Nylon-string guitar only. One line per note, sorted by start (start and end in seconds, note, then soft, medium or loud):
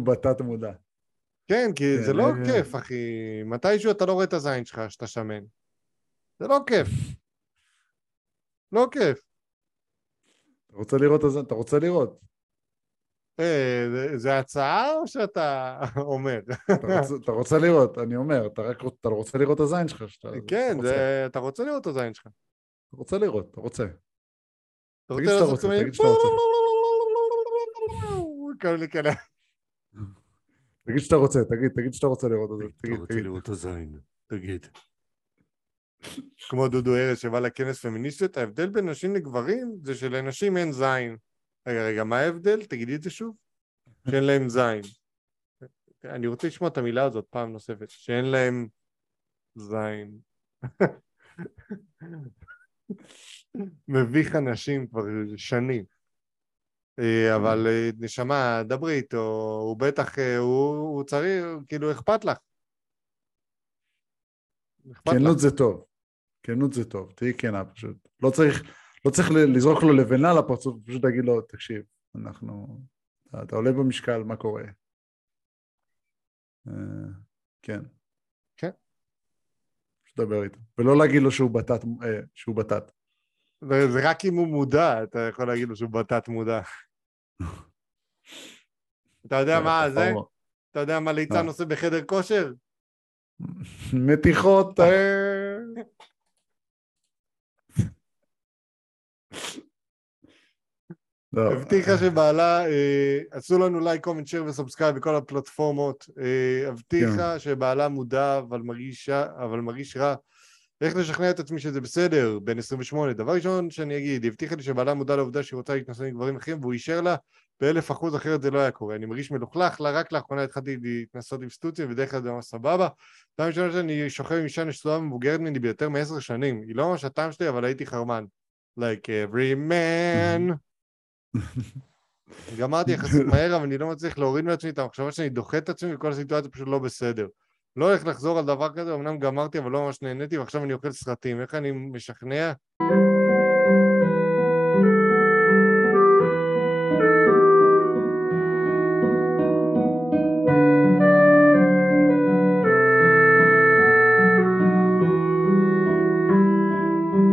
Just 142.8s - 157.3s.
142.80 143.97 E3 soft
142.80 143.14 B3 soft
142.90 143.50 G3 soft
143.28 143.87 B3 soft
143.65 144.23 G3 soft
144.02 146.15 E3 soft
144.37 144.95 B3 soft
144.73 145.31 G3 soft
145.10 145.68 B3 soft
145.46 146.05 G3 soft
145.83 146.19 B3 soft
146.19 148.26 E3 soft
146.55 147.12 B3 soft
146.91 147.47 D#4 soft
147.26 147.82 B3 soft
147.60 148.16 D#4 soft
147.95 148.51 B3 soft
148.31 150.43 E3 soft
148.65 149.23 D#4 soft
149.02 149.60 B3 soft
149.39 149.96 D#4 soft
149.75 150.32 B3 soft
150.12 150.47 D#4 soft
150.47 152.59 D3 soft
150.84 151.40 F#3 soft
151.19 151.76 D4 soft
151.54 152.12 F#3 soft
151.90 152.48 D4 soft
152.26 152.62 F#3 soft
152.63 153.73 C3 soft
153.00 153.37 E3 soft
153.39 153.73 E3 soft
153.39 153.73 E4 soft
153.78 154.97 B2 soft
154.18 154.58 F#3 soft
154.59 154.97 F#3 soft
154.59 154.97 D#4 soft
155.01 157.32 E3 soft
155.44 156.12 G3 soft
155.86 156.54 E4 soft
156.29 156.96 G3 soft
156.71 157.32 E4 soft
157.12 157.32 G3 soft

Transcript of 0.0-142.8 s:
בתת מודע. כן, כי כן, זה לא כיף, אחי. מתישהו אתה לא רואה את הזין שלך שאתה שמן. זה לא כיף. לא כיף. אתה רוצה לראות, אז אתה רוצה לראות. אה, זה- הצעה או שאתה אומר? אתה רוצה- אתה רוצה לראות, אני אומר, אתה רק אתה רוצה לראות את הזין שלך. כן, אתה רוצה. זה- אתה רוצה לראות את הזין שלך. אתה רוצה לראות, אתה רוצה. אתה תגיד רוצה שאתה רוצה? תגיד שאתה רוצה. תגיד שאתה רוצה, תגיד, תגיד שאתה רוצה לראות את זה. תגיד, תגיד. לראות את הזין, תגיד. כמו דודו ארז שבא לכנס פמיניסטיות, ההבדל בין נשים לגברים זה שלנשים אין זין. רגע, רגע, מה ההבדל? תגידי את זה שוב. שאין להם זין. אני רוצה לשמוע את המילה הזאת פעם נוספת, שאין להם זין. מביך אנשים כבר שנים. אה, אבל אה, נשמה, דברי איתו, הוא בטח, אה, הוא, הוא צריך, כאילו, אכפת לך. אכפת לך. כנות זה טוב. כנות זה טוב, תהיי כנה פשוט. לא צריך, לא צריך לזרוק לו לבנה לפרצוף, פשוט להגיד לו, תקשיב, אנחנו... אתה, אתה עולה במשקל, מה קורה? אה, כן. כן. פשוט דבר איתו. ולא להגיד לו שהוא בטט, אה, שהוא בטט. זה זה רק אם הוא מודע, אתה יכול להגיד לו שהוא בתת מודע. אתה יודע מה זה? אתה יודע מה ליצן? עושה בחדר כושר? מתיחות, אה, לא, הבטיחה שבעלה, אה, עשו לנו לייק, comment, share ו subscribe בכל הפלטפורמות. אה, הבטיחה שבעלה מודע, אבל מרגיש, אבל מרגיש רע. איך לשכנע את עצמי שזה בסדר, בן 28. דבר ראשון שאני אגיד, היא הבטיחה לי שבעלה מודע לעובדה שהיא רוצה להתנסות עם גברים אחרים, והוא אישר לה באלף אחוז, אחרת זה לא היה קורה. אני מרגיש מלוכלך, לה, רק לאחרונה התחלתי להתנסות עם סטוצים, ובדרך כלל זה ממש סבבה. פעם ראשונה שאני שוכב עם אישה נשואה מבוגרת ממני ביותר מעשר שנים. היא לא ממש הטעם שלי, אבל הייתי חרמן. Like every man. גמרתי יחסית מהר, אבל אני לא מצליח להוריד מעצמי את המחשבה שאני דוחה את עצמי, וכל הסיטואציה פשוט לא בסדר. לא הולך לחזור על דבר כזה, אמנם גמרתי, אבל לא ממש נהניתי, ועכשיו אני אוכל סרטים. איך אני משכנע